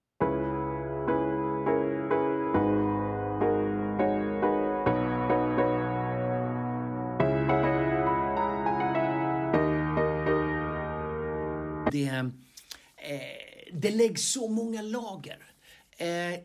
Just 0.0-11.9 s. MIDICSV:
0, 0, Header, 1, 2, 480
1, 0, Start_track
1, 0, Tempo, 583090
1, 168, Time_signature, 4, 2, 24, 8
1, 9794, End_track
2, 0, Start_track
2, 0, Title_t, "Upright piano"
2, 0, Program_c, 0, 0
2, 168, Note_on_c, 0, 61, 62
2, 172, Note_on_c, 0, 68, 54
2, 173, Note_on_c, 0, 49, 50
2, 173, Note_on_c, 0, 64, 54
2, 174, Note_on_c, 0, 37, 51
2, 176, Note_on_c, 0, 71, 64
2, 336, Control_c, 0, 64, 127
2, 842, Note_off_c, 0, 61, 0
2, 844, Note_off_c, 0, 68, 0
2, 845, Note_off_c, 0, 64, 0
2, 846, Note_off_c, 0, 71, 0
2, 884, Note_on_c, 0, 64, 54
2, 887, Note_on_c, 0, 61, 58
2, 887, Note_on_c, 0, 68, 55
2, 891, Note_on_c, 0, 71, 70
2, 1336, Note_off_c, 0, 64, 0
2, 1337, Note_off_c, 0, 61, 0
2, 1337, Note_off_c, 0, 68, 0
2, 1339, Note_off_c, 0, 71, 0
2, 1369, Note_on_c, 0, 61, 63
2, 1369, Note_on_c, 0, 64, 60
2, 1371, Note_on_c, 0, 68, 59
2, 1371, Note_on_c, 0, 70, 68
2, 1706, Note_off_c, 0, 61, 0
2, 1706, Note_off_c, 0, 64, 0
2, 1707, Note_off_c, 0, 68, 0
2, 1707, Note_off_c, 0, 70, 0
2, 1733, Note_on_c, 0, 64, 60
2, 1735, Note_on_c, 0, 61, 63
2, 1736, Note_on_c, 0, 68, 60
2, 1737, Note_on_c, 0, 71, 72
2, 2060, Note_off_c, 0, 37, 0
2, 2060, Note_off_c, 0, 49, 0
2, 2069, Note_off_c, 0, 61, 0
2, 2069, Note_off_c, 0, 64, 0
2, 2070, Note_off_c, 0, 68, 0
2, 2070, Note_off_c, 0, 71, 0
2, 2090, Note_on_c, 0, 63, 65
2, 2091, Note_on_c, 0, 66, 56
2, 2094, Note_on_c, 0, 32, 56
2, 2094, Note_on_c, 0, 71, 74
2, 2095, Note_on_c, 0, 44, 56
2, 2095, Note_on_c, 0, 68, 63
2, 2100, Control_c, 0, 64, 0
2, 2270, Control_c, 0, 64, 127
2, 2764, Note_off_c, 0, 63, 0
2, 2765, Note_off_c, 0, 66, 0
2, 2766, Note_off_c, 0, 68, 0
2, 2766, Note_off_c, 0, 71, 0
2, 2805, Note_on_c, 0, 63, 64
2, 2806, Note_on_c, 0, 68, 58
2, 2809, Note_on_c, 0, 66, 57
2, 2810, Note_on_c, 0, 70, 70
2, 3257, Note_off_c, 0, 63, 0
2, 3258, Note_off_c, 0, 68, 0
2, 3259, Note_off_c, 0, 66, 0
2, 3260, Note_off_c, 0, 70, 0
2, 3283, Note_on_c, 0, 63, 62
2, 3283, Note_on_c, 0, 66, 58
2, 3288, Note_on_c, 0, 68, 59
2, 3289, Note_on_c, 0, 73, 71
2, 3624, Note_off_c, 0, 63, 0
2, 3624, Note_off_c, 0, 66, 0
2, 3627, Note_off_c, 0, 68, 0
2, 3627, Note_off_c, 0, 73, 0
2, 3639, Note_on_c, 0, 66, 59
2, 3641, Note_on_c, 0, 63, 61
2, 3644, Note_on_c, 0, 68, 58
2, 3645, Note_on_c, 0, 71, 67
2, 3981, Note_off_c, 0, 32, 0
2, 3981, Note_off_c, 0, 44, 0
2, 3982, Note_off_c, 0, 66, 0
2, 3983, Note_off_c, 0, 63, 0
2, 3985, Note_off_c, 0, 68, 0
2, 3985, Note_off_c, 0, 71, 0
2, 4001, Note_on_c, 0, 35, 66
2, 4002, Note_on_c, 0, 63, 74
2, 4002, Note_on_c, 0, 66, 69
2, 4002, Note_on_c, 0, 71, 74
2, 4005, Note_on_c, 0, 47, 67
2, 4005, Note_on_c, 0, 73, 83
2, 4023, Control_c, 0, 64, 0
2, 4163, Control_c, 0, 64, 127
2, 4344, Note_off_c, 0, 63, 0
2, 4344, Note_off_c, 0, 66, 0
2, 4344, Note_off_c, 0, 71, 0
2, 4345, Note_off_c, 0, 73, 0
2, 4359, Note_on_c, 0, 63, 72
2, 4360, Note_on_c, 0, 66, 62
2, 4360, Note_on_c, 0, 71, 63
2, 4362, Note_on_c, 0, 73, 78
2, 4577, Note_off_c, 0, 63, 0
2, 4580, Note_off_c, 0, 66, 0
2, 4583, Note_off_c, 0, 73, 0
2, 4584, Note_off_c, 0, 71, 0
2, 4590, Note_on_c, 0, 63, 74
2, 4592, Note_on_c, 0, 66, 67
2, 4595, Note_on_c, 0, 73, 83
2, 4597, Note_on_c, 0, 71, 66
2, 5499, Note_off_c, 0, 63, 0
2, 5500, Note_off_c, 0, 66, 0
2, 5501, Note_off_c, 0, 73, 0
2, 5502, Note_off_c, 0, 71, 0
2, 5894, Note_off_c, 0, 35, 0
2, 5896, Note_off_c, 0, 47, 0
2, 5924, Note_on_c, 0, 64, 77
2, 5925, Note_on_c, 0, 49, 69
2, 5925, Note_on_c, 0, 73, 68
2, 5927, Note_on_c, 0, 68, 74
2, 5928, Note_on_c, 0, 37, 68
2, 5928, Note_on_c, 0, 76, 85
2, 5941, Control_c, 0, 64, 0
2, 6078, Control_c, 0, 64, 127
2, 6151, Note_off_c, 0, 64, 0
2, 6152, Note_off_c, 0, 68, 0
2, 6153, Note_off_c, 0, 73, 0
2, 6154, Note_off_c, 0, 76, 0
2, 6164, Note_on_c, 0, 64, 74
2, 6164, Note_on_c, 0, 68, 75
2, 6167, Note_on_c, 0, 73, 74
2, 6168, Note_on_c, 0, 78, 87
2, 6272, Note_off_c, 0, 64, 0
2, 6274, Note_off_c, 0, 68, 0
2, 6274, Note_off_c, 0, 73, 0
2, 6283, Note_off_c, 0, 78, 0
2, 6284, Note_on_c, 0, 64, 72
2, 6286, Note_on_c, 0, 73, 67
2, 6287, Note_on_c, 0, 68, 66
2, 6288, Note_on_c, 0, 75, 82
2, 6641, Note_on_c, 0, 83, 62
2, 6869, Note_off_c, 0, 83, 0
2, 6887, Note_on_c, 0, 82, 70
2, 7112, Note_off_c, 0, 82, 0
2, 7130, Note_on_c, 0, 80, 66
2, 7185, Note_off_c, 0, 64, 0
2, 7187, Note_off_c, 0, 68, 0
2, 7187, Note_off_c, 0, 73, 0
2, 7187, Note_off_c, 0, 75, 0
2, 7242, Note_off_c, 0, 80, 0
2, 7245, Note_on_c, 0, 78, 69
2, 7360, Note_off_c, 0, 78, 0
2, 7366, Note_on_c, 0, 76, 71
2, 7815, Note_off_c, 0, 49, 0
2, 7816, Note_off_c, 0, 76, 0
2, 7817, Note_off_c, 0, 37, 0
2, 7848, Note_on_c, 0, 70, 77
2, 7849, Note_on_c, 0, 51, 67
2, 7850, Note_on_c, 0, 67, 77
2, 7851, Note_on_c, 0, 39, 68
2, 7851, Note_on_c, 0, 63, 77
2, 7854, Note_on_c, 0, 75, 89
2, 7862, Control_c, 0, 64, 0
2, 7987, Control_c, 0, 64, 127
2, 8186, Note_off_c, 0, 70, 0
2, 8187, Note_off_c, 0, 67, 0
2, 8188, Note_off_c, 0, 63, 0
2, 8189, Note_off_c, 0, 75, 0
2, 8205, Note_on_c, 0, 63, 78
2, 8208, Note_on_c, 0, 67, 66
2, 8209, Note_on_c, 0, 70, 67
2, 8209, Note_on_c, 0, 75, 85
2, 8433, Note_off_c, 0, 63, 0
2, 8434, Note_off_c, 0, 67, 0
2, 8434, Note_off_c, 0, 75, 0
2, 8435, Note_off_c, 0, 70, 0
2, 8447, Note_on_c, 0, 70, 75
2, 8448, Note_on_c, 0, 67, 71
2, 8449, Note_on_c, 0, 63, 79
2, 8451, Note_on_c, 0, 75, 84
2, 9346, Note_off_c, 0, 67, 0
2, 9346, Note_off_c, 0, 70, 0
2, 9347, Note_off_c, 0, 63, 0
2, 9348, Note_off_c, 0, 75, 0
2, 9736, Note_off_c, 0, 51, 0
2, 9737, Note_off_c, 0, 39, 0
2, 9766, Note_on_c, 0, 68, 77
2, 9768, Note_on_c, 0, 63, 81
2, 9769, Note_on_c, 0, 32, 70
2, 9769, Note_on_c, 0, 70, 74
2, 9779, Control_c, 0, 64, 0
2, 9794, Note_off_c, 0, 32, 0
2, 9794, Note_off_c, 0, 63, 0
2, 9794, Note_off_c, 0, 68, 0
2, 9794, Note_off_c, 0, 70, 0
2, 9794, End_track
0, 0, End_of_file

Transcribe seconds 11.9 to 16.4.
det, eh, det läggs så många lager. Eh,